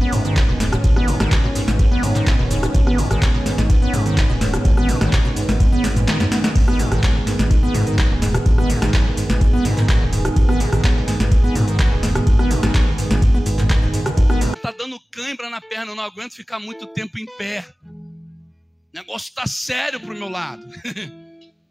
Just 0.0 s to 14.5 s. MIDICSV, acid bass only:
0, 0, Header, 1, 2, 480
1, 0, Start_track
1, 0, Key_signature, 5, "minor"
1, 0, Tempo, 476190
1, 847, Time_signature, 4, 2, 24, 8
1, 14664, End_track
2, 0, Start_track
2, 0, Title_t, "Acid bass"
2, 0, Program_c, 0, 38
2, 11, Note_on_c, 0, 59, 104
2, 126, Note_on_c, 0, 44, 78
2, 141, Note_off_c, 0, 59, 0
2, 229, Note_off_c, 0, 44, 0
2, 251, Note_on_c, 0, 51, 78
2, 366, Note_on_c, 0, 47, 86
2, 381, Note_off_c, 0, 51, 0
2, 434, Note_off_c, 0, 47, 0
2, 490, Note_on_c, 0, 47, 107
2, 529, Note_off_c, 0, 47, 0
2, 607, Note_on_c, 0, 44, 79
2, 675, Note_off_c, 0, 44, 0
2, 731, Note_on_c, 0, 46, 79
2, 769, Note_off_c, 0, 46, 0
2, 847, Note_on_c, 0, 44, 83
2, 915, Note_off_c, 0, 44, 0
2, 972, Note_on_c, 0, 59, 100
2, 1087, Note_on_c, 0, 44, 80
2, 1102, Note_off_c, 0, 59, 0
2, 1189, Note_off_c, 0, 44, 0
2, 1212, Note_on_c, 0, 51, 78
2, 1327, Note_on_c, 0, 47, 84
2, 1342, Note_off_c, 0, 51, 0
2, 1395, Note_off_c, 0, 47, 0
2, 1452, Note_on_c, 0, 47, 104
2, 1489, Note_off_c, 0, 47, 0
2, 1567, Note_on_c, 0, 44, 77
2, 1635, Note_off_c, 0, 44, 0
2, 1692, Note_on_c, 0, 46, 78
2, 1729, Note_off_c, 0, 46, 0
2, 1806, Note_on_c, 0, 44, 82
2, 1875, Note_off_c, 0, 44, 0
2, 1931, Note_on_c, 0, 59, 107
2, 2047, Note_on_c, 0, 44, 79
2, 2062, Note_off_c, 0, 59, 0
2, 2149, Note_off_c, 0, 44, 0
2, 2171, Note_on_c, 0, 51, 77
2, 2286, Note_on_c, 0, 47, 83
2, 2301, Note_off_c, 0, 51, 0
2, 2355, Note_off_c, 0, 47, 0
2, 2411, Note_on_c, 0, 47, 104
2, 2449, Note_off_c, 0, 47, 0
2, 2526, Note_on_c, 0, 44, 78
2, 2595, Note_off_c, 0, 44, 0
2, 2651, Note_on_c, 0, 46, 81
2, 2689, Note_off_c, 0, 46, 0
2, 2766, Note_on_c, 0, 44, 85
2, 2835, Note_off_c, 0, 44, 0
2, 2891, Note_on_c, 0, 59, 104
2, 3007, Note_on_c, 0, 44, 78
2, 3022, Note_off_c, 0, 59, 0
2, 3109, Note_off_c, 0, 44, 0
2, 3131, Note_on_c, 0, 51, 81
2, 3247, Note_on_c, 0, 47, 82
2, 3262, Note_off_c, 0, 51, 0
2, 3315, Note_off_c, 0, 47, 0
2, 3371, Note_on_c, 0, 47, 105
2, 3409, Note_off_c, 0, 47, 0
2, 3487, Note_on_c, 0, 44, 76
2, 3555, Note_off_c, 0, 44, 0
2, 3612, Note_on_c, 0, 46, 76
2, 3650, Note_off_c, 0, 46, 0
2, 3727, Note_on_c, 0, 44, 85
2, 3795, Note_off_c, 0, 44, 0
2, 3852, Note_on_c, 0, 59, 102
2, 3966, Note_on_c, 0, 44, 79
2, 3982, Note_off_c, 0, 59, 0
2, 4069, Note_off_c, 0, 44, 0
2, 4092, Note_on_c, 0, 51, 77
2, 4207, Note_on_c, 0, 47, 81
2, 4222, Note_off_c, 0, 51, 0
2, 4275, Note_off_c, 0, 47, 0
2, 4331, Note_on_c, 0, 47, 109
2, 4369, Note_off_c, 0, 47, 0
2, 4447, Note_on_c, 0, 44, 76
2, 4515, Note_off_c, 0, 44, 0
2, 4571, Note_on_c, 0, 46, 83
2, 4609, Note_off_c, 0, 46, 0
2, 4686, Note_on_c, 0, 44, 88
2, 4755, Note_off_c, 0, 44, 0
2, 4811, Note_on_c, 0, 59, 100
2, 4927, Note_on_c, 0, 44, 76
2, 4942, Note_off_c, 0, 59, 0
2, 5029, Note_off_c, 0, 44, 0
2, 5051, Note_on_c, 0, 51, 76
2, 5167, Note_on_c, 0, 47, 84
2, 5182, Note_off_c, 0, 51, 0
2, 5235, Note_off_c, 0, 47, 0
2, 5292, Note_on_c, 0, 47, 103
2, 5329, Note_off_c, 0, 47, 0
2, 5407, Note_on_c, 0, 44, 73
2, 5475, Note_off_c, 0, 44, 0
2, 5532, Note_on_c, 0, 46, 76
2, 5569, Note_off_c, 0, 46, 0
2, 5647, Note_on_c, 0, 44, 82
2, 5715, Note_off_c, 0, 44, 0
2, 5771, Note_on_c, 0, 59, 100
2, 5887, Note_on_c, 0, 44, 80
2, 5902, Note_off_c, 0, 59, 0
2, 5928, Note_off_c, 0, 44, 0
2, 6011, Note_on_c, 0, 44, 101
2, 6049, Note_off_c, 0, 44, 0
2, 6128, Note_on_c, 0, 51, 103
2, 6230, Note_off_c, 0, 51, 0
2, 6252, Note_on_c, 0, 42, 107
2, 6315, Note_off_c, 0, 42, 0
2, 6367, Note_on_c, 0, 59, 76
2, 6435, Note_off_c, 0, 59, 0
2, 6491, Note_on_c, 0, 54, 78
2, 6555, Note_off_c, 0, 54, 0
2, 6607, Note_on_c, 0, 44, 85
2, 6675, Note_off_c, 0, 44, 0
2, 6731, Note_on_c, 0, 59, 106
2, 6847, Note_on_c, 0, 44, 82
2, 6862, Note_off_c, 0, 59, 0
2, 6949, Note_off_c, 0, 44, 0
2, 6971, Note_on_c, 0, 51, 81
2, 7066, Note_off_c, 0, 51, 0
2, 7086, Note_on_c, 0, 54, 81
2, 7211, Note_on_c, 0, 47, 105
2, 7226, Note_off_c, 0, 54, 0
2, 7249, Note_off_c, 0, 47, 0
2, 7327, Note_on_c, 0, 44, 73
2, 7395, Note_off_c, 0, 44, 0
2, 7451, Note_on_c, 0, 46, 82
2, 7489, Note_off_c, 0, 46, 0
2, 7567, Note_on_c, 0, 44, 80
2, 7635, Note_off_c, 0, 44, 0
2, 7691, Note_on_c, 0, 59, 98
2, 7805, Note_on_c, 0, 44, 76
2, 7821, Note_off_c, 0, 59, 0
2, 7909, Note_off_c, 0, 44, 0
2, 7930, Note_on_c, 0, 51, 76
2, 8026, Note_off_c, 0, 51, 0
2, 8046, Note_on_c, 0, 54, 86
2, 8170, Note_on_c, 0, 47, 102
2, 8185, Note_off_c, 0, 54, 0
2, 8209, Note_off_c, 0, 47, 0
2, 8287, Note_on_c, 0, 44, 78
2, 8355, Note_off_c, 0, 44, 0
2, 8411, Note_on_c, 0, 46, 80
2, 8449, Note_off_c, 0, 46, 0
2, 8527, Note_on_c, 0, 44, 88
2, 8595, Note_off_c, 0, 44, 0
2, 8651, Note_on_c, 0, 59, 108
2, 8767, Note_on_c, 0, 44, 77
2, 8782, Note_off_c, 0, 59, 0
2, 8869, Note_off_c, 0, 44, 0
2, 8891, Note_on_c, 0, 51, 82
2, 8986, Note_off_c, 0, 51, 0
2, 9006, Note_on_c, 0, 54, 83
2, 9131, Note_on_c, 0, 47, 108
2, 9146, Note_off_c, 0, 54, 0
2, 9169, Note_off_c, 0, 47, 0
2, 9245, Note_on_c, 0, 44, 76
2, 9314, Note_off_c, 0, 44, 0
2, 9371, Note_on_c, 0, 46, 83
2, 9409, Note_off_c, 0, 46, 0
2, 9486, Note_on_c, 0, 44, 84
2, 9555, Note_off_c, 0, 44, 0
2, 9611, Note_on_c, 0, 59, 102
2, 9726, Note_on_c, 0, 44, 77
2, 9741, Note_off_c, 0, 59, 0
2, 9829, Note_off_c, 0, 44, 0
2, 9851, Note_on_c, 0, 51, 76
2, 9946, Note_off_c, 0, 51, 0
2, 9966, Note_on_c, 0, 54, 84
2, 10091, Note_on_c, 0, 47, 104
2, 10106, Note_off_c, 0, 54, 0
2, 10129, Note_off_c, 0, 47, 0
2, 10206, Note_on_c, 0, 44, 76
2, 10275, Note_off_c, 0, 44, 0
2, 10331, Note_on_c, 0, 46, 80
2, 10369, Note_off_c, 0, 46, 0
2, 10446, Note_on_c, 0, 44, 87
2, 10515, Note_off_c, 0, 44, 0
2, 10571, Note_on_c, 0, 59, 106
2, 10686, Note_on_c, 0, 44, 77
2, 10701, Note_off_c, 0, 59, 0
2, 10789, Note_off_c, 0, 44, 0
2, 10811, Note_on_c, 0, 51, 80
2, 10906, Note_off_c, 0, 51, 0
2, 10926, Note_on_c, 0, 54, 82
2, 11051, Note_on_c, 0, 47, 109
2, 11066, Note_off_c, 0, 54, 0
2, 11089, Note_off_c, 0, 47, 0
2, 11166, Note_on_c, 0, 44, 74
2, 11235, Note_off_c, 0, 44, 0
2, 11291, Note_on_c, 0, 46, 78
2, 11329, Note_off_c, 0, 46, 0
2, 11406, Note_on_c, 0, 44, 85
2, 11475, Note_off_c, 0, 44, 0
2, 11531, Note_on_c, 0, 59, 99
2, 11647, Note_on_c, 0, 44, 77
2, 11662, Note_off_c, 0, 59, 0
2, 11749, Note_off_c, 0, 44, 0
2, 11771, Note_on_c, 0, 51, 74
2, 11866, Note_off_c, 0, 51, 0
2, 11886, Note_on_c, 0, 54, 81
2, 12010, Note_on_c, 0, 47, 101
2, 12025, Note_off_c, 0, 54, 0
2, 12049, Note_off_c, 0, 47, 0
2, 12127, Note_on_c, 0, 44, 78
2, 12195, Note_off_c, 0, 44, 0
2, 12252, Note_on_c, 0, 46, 80
2, 12289, Note_off_c, 0, 46, 0
2, 12367, Note_on_c, 0, 44, 87
2, 12435, Note_off_c, 0, 44, 0
2, 12492, Note_on_c, 0, 59, 102
2, 12607, Note_on_c, 0, 44, 81
2, 12622, Note_off_c, 0, 59, 0
2, 12709, Note_off_c, 0, 44, 0
2, 12732, Note_on_c, 0, 51, 82
2, 12826, Note_off_c, 0, 51, 0
2, 12846, Note_on_c, 0, 54, 80
2, 12971, Note_on_c, 0, 47, 107
2, 12986, Note_off_c, 0, 54, 0
2, 13009, Note_off_c, 0, 47, 0
2, 13087, Note_on_c, 0, 44, 73
2, 13155, Note_off_c, 0, 44, 0
2, 13212, Note_on_c, 0, 46, 78
2, 13249, Note_off_c, 0, 46, 0
2, 13327, Note_on_c, 0, 44, 84
2, 13395, Note_off_c, 0, 44, 0
2, 13452, Note_on_c, 0, 59, 101
2, 13489, Note_off_c, 0, 59, 0
2, 13567, Note_on_c, 0, 44, 76
2, 13608, Note_off_c, 0, 44, 0
2, 13692, Note_on_c, 0, 44, 75
2, 13755, Note_off_c, 0, 44, 0
2, 13807, Note_on_c, 0, 51, 99
2, 13848, Note_off_c, 0, 51, 0
2, 13932, Note_on_c, 0, 44, 80
2, 13995, Note_off_c, 0, 44, 0
2, 14047, Note_on_c, 0, 44, 81
2, 14115, Note_off_c, 0, 44, 0
2, 14171, Note_on_c, 0, 49, 81
2, 14209, Note_off_c, 0, 49, 0
2, 14286, Note_on_c, 0, 44, 89
2, 14355, Note_off_c, 0, 44, 0
2, 14410, Note_on_c, 0, 59, 106
2, 14526, Note_on_c, 0, 44, 79
2, 14541, Note_off_c, 0, 59, 0
2, 14629, Note_off_c, 0, 44, 0
2, 14664, End_track
0, 0, End_of_file